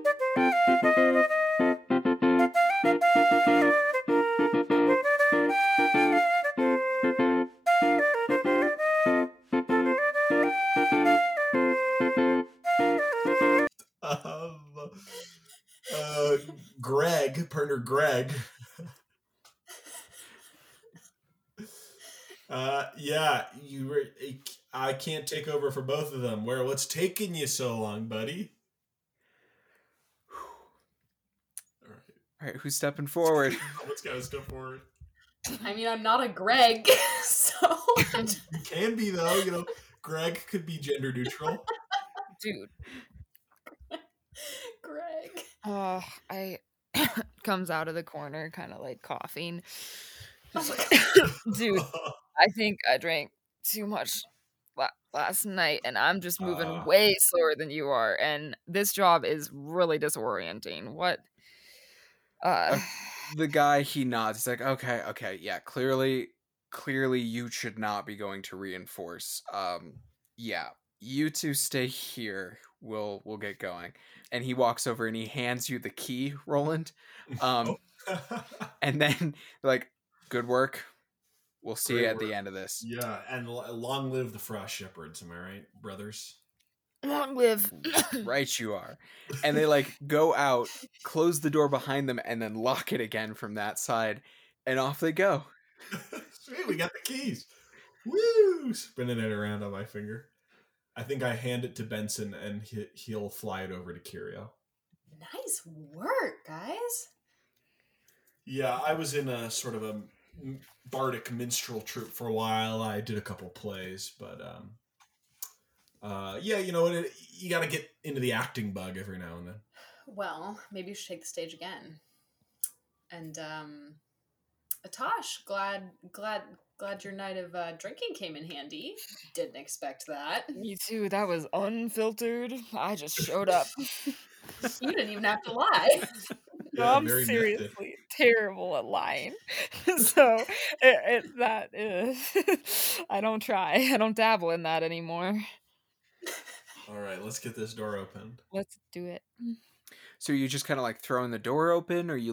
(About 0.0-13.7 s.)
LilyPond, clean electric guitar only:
\new Staff \with { instrumentName = "Clean electric guitar" } { \time 4/4 \key bes \major \tempo 4 = 193 r4 <c' f' a'>8 r8 <c' f' g'>8 <c' f' a'>8 <c' f' c''>8 r8 | r4 <c' f' a'>8 r8 <c' f' g'>8 <c' f' a'>8 <c' f' a'>8 r8 | r4 <d' f' bes'>8 r8 <d' f' bes'>8 <d' f' bes'>8 <d' f' bes'>8 r8 | r4 <d' f' bes'>8 r8 <d' f' a'>8 <d' f' bes'>8 <d' f' bes'>8 r8 |
r4 <d' f' bes'>8 r4 <d' f' bes'>8 <d' f' a'>8 r8 | r4 <c' f' a'>8 r4 <c' f' a'>8 <c' f' a'>8 r8 | r4 <d' f' bes'>8 r4 <d' f' bes'>8 <d' f' g'>8 r8 | r4 <c' f' a'>8 r4 <c' f' a'>8 <c' f' a'>8 r8 |
r4 <d' f' bes'>8 r4 <d' f' bes'>8 <d' f' a'>8 r8 | r4 <c' f' a'>8 r4 <c' f' a'>8 <c' f' a'>8 r8 | r4 <d' f' bes'>8 r4 <d' f' bes'>8 <d' f' bes'>8 r8 | }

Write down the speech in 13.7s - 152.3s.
um, uh, Greg, partner Greg. Uh, yeah, you were. I can't take over for both of them. Where? What's taking you so long, buddy? All right, All right, who's stepping forward? let's go step forward. I mean, I'm not a Greg, so You can be though. You know, Greg could be gender neutral. Dude, Greg. uh, I comes out of the corner, kind of like coughing. Oh my Dude, I think I drank too much la- last night, and I'm just moving Ah. way slower than you are. And this job is really disorienting. What? Uh, the guy he nods. He's like, okay, okay, yeah, clearly, clearly, you should not be going to reinforce. Um, yeah, you two stay here. We'll we'll get going. And he walks over and he hands you the key, Roland. Um, and then like, good work. We'll see you Great at the end of this. yeah, and long live the frost shepherds. Am I right, brothers? Long live. Right, you are. And they like go out, close the door behind them, and then lock it again from that side, and off they go. Sweet, we got the keys. Woo! Spinning it around on my finger. I think I hand it to Benson, and he, he'll fly it over to Curio. Nice work, guys. Yeah, I was in a sort of a bardic minstrel troupe for a while. I did a couple plays, but um, uh, yeah, you know, it, you got to get into the acting bug every now and then. Well, maybe you should take the stage again. And um Atash, glad glad glad your night of uh, drinking came in handy. Didn't expect that. Me too. That was unfiltered. I just showed up. You didn't even have to lie. Yeah, I'm very seriously terrible at lying. so it, it, that is, I don't try. I don't dabble in that anymore. All right, let's get this door opened. Let's do it. So you just kind of like throwing the door open, or you